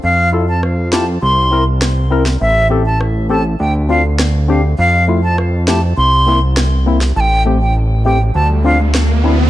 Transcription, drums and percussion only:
0.63 cross-stick
0.93 cross-stick, snare
1.82 cross-stick, snare
2.26 snare
3.01 cross-stick
4.19 cross-stick, snare
5.38 cross-stick
5.68 cross-stick, snare
6.57 cross-stick, snare
7.01 snare
8.95 cross-stick, snare

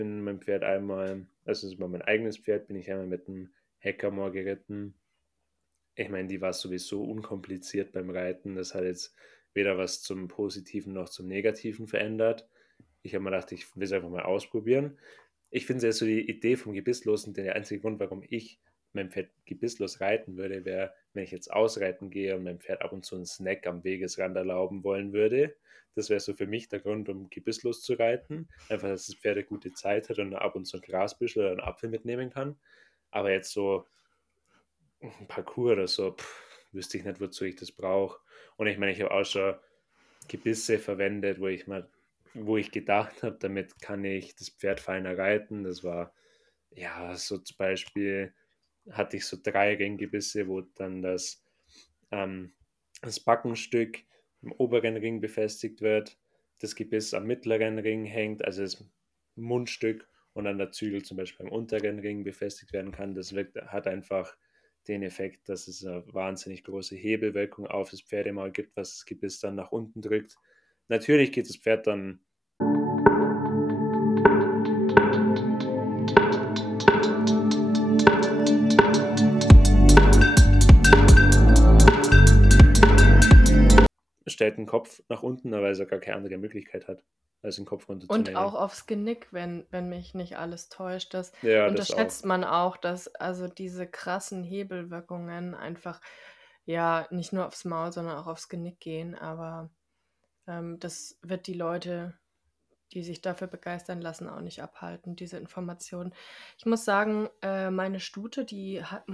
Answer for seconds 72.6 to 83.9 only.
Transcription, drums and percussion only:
72.75 closed hi-hat
72.98 closed hi-hat
73.06 cross-stick
73.22 closed hi-hat
73.45 closed hi-hat
73.70 closed hi-hat
73.93 closed hi-hat
74.17 closed hi-hat
74.25 cross-stick
74.41 closed hi-hat
74.65 closed hi-hat
74.89 closed hi-hat
74.97 cross-stick
75.13 closed hi-hat
75.36 closed hi-hat
75.60 closed hi-hat
76.08 closed hi-hat
76.17 cross-stick
76.32 closed hi-hat
76.56 closed hi-hat
76.80 closed hi-hat
76.88 cross-stick
77.03 closed hi-hat
77.27 closed hi-hat
77.51 closed hi-hat
77.75 closed hi-hat
77.99 closed hi-hat
78.07 cross-stick
78.23 closed hi-hat
78.47 closed hi-hat
78.70 closed hi-hat
78.79 cross-stick
78.94 closed hi-hat
79.17 closed hi-hat
79.41 closed hi-hat
79.50 kick
79.65 closed hi-hat
79.89 closed hi-hat
79.97 cross-stick
80.13 closed hi-hat
80.21 claves
80.37 kick, closed hi-hat
80.61 closed hi-hat
80.69 kick
80.84 closed hi-hat, claves
80.93 cross-stick
81.08 kick, closed hi-hat
81.17 claves
81.32 closed hi-hat
81.56 closed hi-hat
81.80 closed hi-hat
81.88 cross-stick
82.04 closed hi-hat
82.12 claves
82.27 closed hi-hat
82.51 closed hi-hat, claves
82.59 kick
82.75 closed hi-hat
82.83 cross-stick
82.98 closed hi-hat, claves
83.22 closed hi-hat, claves
83.31 kick
83.46 closed hi-hat
83.70 closed hi-hat
83.78 cross-stick

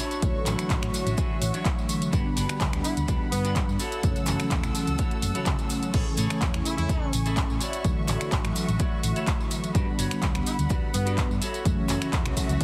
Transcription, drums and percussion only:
0.11 closed hi-hat, tambourine, maracas
0.22 kick, closed hi-hat, tambourine, maracas
0.46 clap, open hi-hat, tambourine, maracas
0.59 finger snap, closed hi-hat, tambourine, maracas
0.70 kick, clap, closed hi-hat, tambourine, maracas
0.83 finger snap, closed hi-hat, maracas
0.94 open hi-hat, tambourine, maracas
1.07 closed hi-hat, tambourine, maracas
1.17 kick, closed hi-hat, tambourine, maracas
1.42 open hi-hat, tambourine, maracas
1.54 closed hi-hat, tambourine, maracas
1.65 kick, clap, closed hi-hat, tambourine, maracas
1.79 tambourine
1.89 open hi-hat, tambourine, maracas
2.02 closed hi-hat, tambourine, maracas
2.13 kick, closed hi-hat, tambourine, maracas
2.37 open hi-hat, tambourine, maracas
2.49 finger snap, closed hi-hat, tambourine, maracas
2.60 kick, clap, closed hi-hat, tambourine, maracas
2.73 finger snap, closed hi-hat, maracas
2.84 open hi-hat, tambourine, maracas
2.97 closed hi-hat, tambourine, maracas
3.08 kick, closed hi-hat, tambourine, maracas
3.32 open hi-hat, tambourine, maracas
3.45 closed hi-hat, tambourine, maracas
3.56 kick, clap, closed hi-hat, tambourine, maracas
3.69 tambourine
3.79 open hi-hat, tambourine, maracas
3.92 closed hi-hat, tambourine, maracas
4.03 kick, closed hi-hat, tambourine, maracas
4.16 closed hi-hat, tambourine, maracas
4.26 clap, open hi-hat, tambourine, maracas
4.39 finger snap, closed hi-hat, tambourine, maracas
4.51 kick, clap, closed hi-hat, tambourine, maracas
4.63 finger snap, closed hi-hat, tambourine, maracas
4.75 open hi-hat, tambourine, maracas
4.87 closed hi-hat, tambourine, maracas
4.98 kick, closed hi-hat, tambourine, maracas
5.11 closed hi-hat
5.22 open hi-hat, tambourine, maracas
5.35 closed hi-hat, tambourine, maracas
5.46 kick, clap, closed hi-hat, tambourine, maracas
5.59 closed hi-hat, tambourine, maracas
5.70 open hi-hat, tambourine, maracas
5.83 closed hi-hat, tambourine, maracas
5.94 kick, closed hi-hat, tambourine, crash, maracas
6.17 open hi-hat, tambourine, maracas
6.30 finger snap, closed hi-hat, tambourine, maracas
6.42 kick, clap, closed hi-hat, tambourine, maracas
6.54 finger snap, closed hi-hat, maracas
6.65 open hi-hat, tambourine, maracas
6.78 closed hi-hat, tambourine, maracas
6.89 kick, closed hi-hat, tambourine, maracas
7.13 open hi-hat, tambourine, maracas
7.26 closed hi-hat, tambourine, maracas
7.37 kick, clap, closed hi-hat, tambourine, maracas
7.50 tambourine
7.61 open hi-hat, tambourine, maracas
7.73 closed hi-hat, tambourine, maracas
7.84 kick, closed hi-hat, tambourine, maracas
8.08 clap, open hi-hat, tambourine, maracas
8.21 finger snap, closed hi-hat, tambourine, maracas
8.32 kick, clap, closed hi-hat, tambourine, maracas
8.45 finger snap, closed hi-hat, maracas
8.56 open hi-hat, tambourine, maracas
8.69 closed hi-hat, tambourine, maracas
8.79 kick, closed hi-hat, tambourine, maracas
9.03 open hi-hat, tambourine, maracas
9.16 closed hi-hat, tambourine, maracas
9.27 kick, clap, closed hi-hat, tambourine, maracas
9.40 tambourine
9.51 open hi-hat, tambourine, maracas
9.64 closed hi-hat, tambourine, maracas
9.75 kick, closed hi-hat, tambourine, maracas
9.99 open hi-hat, tambourine, maracas
10.11 finger snap, closed hi-hat, tambourine, maracas
10.22 kick, clap, closed hi-hat, tambourine, maracas
10.35 finger snap, closed hi-hat, maracas
10.46 open hi-hat, tambourine, maracas
10.59 closed hi-hat, tambourine, maracas
10.70 kick, closed hi-hat, tambourine, maracas
10.94 open hi-hat, tambourine, maracas
11.06 closed hi-hat, tambourine, maracas
11.18 kick, clap, closed hi-hat, tambourine, maracas
11.31 tambourine
11.42 open hi-hat, tambourine, maracas
11.54 closed hi-hat, tambourine, maracas
11.65 kick, closed hi-hat, tambourine, maracas
11.88 clap, open hi-hat, tambourine, maracas
12.02 finger snap, closed hi-hat, tambourine, maracas
12.13 kick, clap, closed hi-hat, tambourine, maracas
12.26 finger snap, closed hi-hat, maracas
12.37 kick, open hi-hat, tambourine, maracas
12.49 closed hi-hat, tambourine, maracas
12.61 kick, closed hi-hat

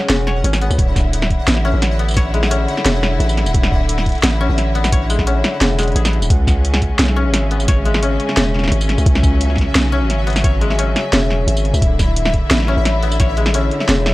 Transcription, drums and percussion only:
0.10 snare, closed hi-hat
0.27 snare
0.44 closed hi-hat
0.53 snare, tambourine
0.61 closed hi-hat
0.71 tambourine
0.79 kick, closed hi-hat
0.96 kick, snare, tambourine
1.13 closed hi-hat
1.22 snare
1.30 kick, closed hi-hat
1.48 snare, closed hi-hat
1.57 snare
1.82 snare, closed hi-hat
1.99 closed hi-hat
2.08 tambourine
2.11 tambourine
2.14 kick, snare, closed hi-hat, tambourine
2.34 closed hi-hat
2.43 snare
2.51 closed hi-hat
2.68 closed hi-hat
2.77 snare
2.86 snare, closed hi-hat
3.03 snare
3.20 closed hi-hat
3.29 tambourine
3.37 snare, closed hi-hat
3.46 tambourine
3.54 kick, closed hi-hat
3.63 snare
3.72 kick
3.89 closed hi-hat
3.98 snare
4.06 kick, closed hi-hat
4.09 closed hi-hat
4.12 closed hi-hat
4.15 closed hi-hat
4.18 closed hi-hat
4.21 snare, closed hi-hat
4.23 closed hi-hat
4.58 snare, closed hi-hat
4.75 closed hi-hat
4.84 snare, tambourine
4.92 kick, closed hi-hat
5.10 closed hi-hat, tambourine
5.18 kick, snare
5.27 closed hi-hat
5.44 snare, closed hi-hat
5.61 snare, closed hi-hat
5.79 snare, closed hi-hat, tambourine
5.83 closed hi-hat
5.88 closed hi-hat
5.92 closed hi-hat
5.96 closed hi-hat
6.05 snare, tambourine
6.13 closed hi-hat
6.22 tambourine
6.30 kick, closed hi-hat
6.47 kick, snare, tambourine
6.65 closed hi-hat
6.74 snare
6.82 kick, closed hi-hat
6.99 snare, closed hi-hat
7.08 snare
7.34 snare, closed hi-hat
7.51 closed hi-hat
7.60 tambourine
7.68 kick, snare, closed hi-hat
7.85 closed hi-hat
7.94 snare
8.03 closed hi-hat
8.20 closed hi-hat
8.29 snare
8.37 snare, closed hi-hat
8.54 snare
8.59 snare
8.64 snare
8.68 snare
8.72 closed hi-hat
8.81 tambourine
8.89 snare, closed hi-hat
8.98 tambourine
9.06 kick, closed hi-hat
9.15 snare
9.23 kick, tambourine
9.41 closed hi-hat
9.50 snare
9.56 kick, snare, closed hi-hat
9.61 snare
9.75 snare, closed hi-hat
10.10 snare, closed hi-hat
10.27 closed hi-hat
10.30 closed hi-hat
10.33 snare, closed hi-hat, tambourine
10.38 closed hi-hat
10.42 kick, closed hi-hat
10.44 closed hi-hat
10.61 closed hi-hat
10.70 snare
10.79 closed hi-hat
10.96 snare, closed hi-hat
11.13 snare, closed hi-hat
11.30 snare
11.48 closed hi-hat
11.57 tambourine
11.65 closed hi-hat
11.74 tambourine
11.82 kick, closed hi-hat
11.99 kick, snare, tambourine
12.16 closed hi-hat
12.25 snare
12.34 kick, closed hi-hat
12.51 snare, closed hi-hat
12.60 snare
12.62 snare
12.65 snare
12.67 snare
12.69 snare
12.72 snare
12.75 snare
12.85 snare, closed hi-hat
13.03 closed hi-hat
13.12 tambourine
13.20 kick, snare, closed hi-hat
13.37 closed hi-hat
13.46 snare
13.54 closed hi-hat
13.71 closed hi-hat
13.80 snare
13.89 snare, closed hi-hat
14.06 snare

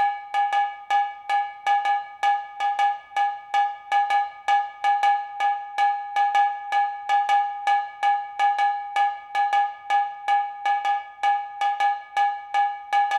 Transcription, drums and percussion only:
0.34 low agogo
0.53 low agogo
0.90 low agogo
1.29 low agogo
1.67 low agogo
1.85 low agogo
2.23 low agogo
2.60 low agogo
2.79 low agogo
3.17 low agogo
3.54 low agogo
3.92 low agogo
4.10 low agogo
4.48 low agogo
4.84 low agogo
5.03 low agogo
5.40 low agogo
5.78 low agogo
6.16 low agogo
6.35 low agogo
6.72 low agogo
7.09 low agogo
7.29 low agogo
7.67 low agogo
8.03 low agogo
8.39 low agogo
8.59 low agogo
8.96 low agogo
9.35 low agogo
9.53 low agogo
9.90 low agogo
10.28 low agogo
10.66 low agogo
10.85 low agogo
11.23 low agogo
11.61 low agogo
11.80 low agogo
12.17 low agogo
12.54 low agogo
12.93 low agogo
13.11 low agogo

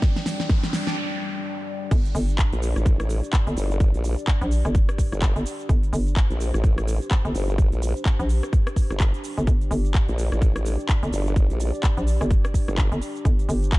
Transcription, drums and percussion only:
0.02 kick, snare, closed hi-hat, shaker
0.16 snare, closed hi-hat
0.26 snare, open hi-hat, shaker
0.40 snare, closed hi-hat, shaker
0.50 kick, snare, closed hi-hat, shaker
0.64 snare, closed hi-hat, shaker
0.73 snare, open hi-hat, shaker
0.87 snare, shaker
1.91 kick, closed hi-hat, crash, shaker
2.05 closed hi-hat, shaker
2.15 open hi-hat, shaker
2.29 closed hi-hat, shaker
2.39 kick, clap, closed hi-hat, shaker
2.53 closed hi-hat, shaker
2.62 open hi-hat, shaker
2.76 cross-stick, closed hi-hat, shaker
2.86 kick, closed hi-hat, shaker
3.00 cross-stick, closed hi-hat, shaker
3.09 open hi-hat, shaker
3.23 closed hi-hat, shaker
3.33 kick, clap, closed hi-hat, shaker
3.47 closed hi-hat, shaker
3.57 open hi-hat, shaker
3.71 closed hi-hat, shaker
3.80 kick, closed hi-hat, shaker
3.94 closed hi-hat, shaker
4.04 open hi-hat, shaker
4.18 closed hi-hat, shaker
4.27 kick, clap, closed hi-hat, shaker
4.41 closed hi-hat, shaker
4.51 open hi-hat, shaker
4.65 cross-stick, closed hi-hat, shaker
4.75 kick, closed hi-hat, shaker
4.89 cross-stick, closed hi-hat, shaker
4.98 kick, open hi-hat, shaker
5.12 cross-stick, closed hi-hat, shaker
5.22 kick, clap, closed hi-hat, shaker
5.36 closed hi-hat, shaker
5.46 open hi-hat, shaker
5.60 closed hi-hat, shaker
5.69 kick, closed hi-hat, shaker
5.83 closed hi-hat, shaker
5.93 open hi-hat, shaker
6.07 closed hi-hat, shaker
6.16 kick, clap, closed hi-hat, shaker
6.31 closed hi-hat, shaker
6.40 open hi-hat, shaker
6.54 cross-stick, closed hi-hat, shaker
6.64 kick, closed hi-hat, shaker
6.78 cross-stick, closed hi-hat, shaker
6.87 open hi-hat, shaker
7.01 closed hi-hat, shaker
7.11 kick, clap, closed hi-hat, shaker
7.25 closed hi-hat, shaker
7.35 open hi-hat, shaker
7.49 closed hi-hat, shaker
7.58 kick, closed hi-hat, shaker
7.72 closed hi-hat, shaker
7.82 open hi-hat, shaker
7.96 closed hi-hat, shaker
8.05 kick, clap, closed hi-hat, shaker
8.20 closed hi-hat, shaker
8.29 open hi-hat, shaker
8.43 cross-stick, shaker
8.53 kick, closed hi-hat, shaker
8.67 cross-stick, closed hi-hat, shaker
8.76 kick, open hi-hat, shaker
8.90 cross-stick, closed hi-hat, shaker
9.00 kick, clap, closed hi-hat, shaker
9.14 closed hi-hat, shaker
9.24 open hi-hat, shaker
9.38 closed hi-hat, shaker
9.47 kick, closed hi-hat, shaker
9.61 closed hi-hat, shaker
9.71 open hi-hat, shaker
9.85 closed hi-hat, shaker
9.94 kick, clap, closed hi-hat, shaker
10.08 closed hi-hat, shaker
10.18 open hi-hat, shaker
10.32 cross-stick, closed hi-hat, shaker
10.42 kick, closed hi-hat, shaker
10.56 cross-stick, closed hi-hat, shaker
10.65 open hi-hat, shaker
10.79 closed hi-hat, shaker
10.89 kick, clap, closed hi-hat, shaker
11.03 closed hi-hat, shaker
11.13 open hi-hat, shaker
11.27 closed hi-hat, shaker
11.36 kick, closed hi-hat, shaker
11.50 closed hi-hat, shaker
11.60 open hi-hat, shaker
11.74 closed hi-hat, shaker
11.83 kick, clap, closed hi-hat, shaker
11.97 closed hi-hat, shaker
12.07 open hi-hat, shaker
12.21 cross-stick, closed hi-hat, shaker
12.31 kick, closed hi-hat, shaker
12.45 cross-stick, closed hi-hat, shaker
12.54 kick, open hi-hat, shaker
12.68 cross-stick, shaker
12.78 kick, clap, closed hi-hat, shaker
12.92 closed hi-hat, shaker
13.01 open hi-hat, shaker
13.15 closed hi-hat, shaker
13.25 kick, closed hi-hat, shaker
13.39 closed hi-hat, shaker
13.49 open hi-hat, shaker
13.63 closed hi-hat, shaker
13.72 kick, clap, closed hi-hat, shaker

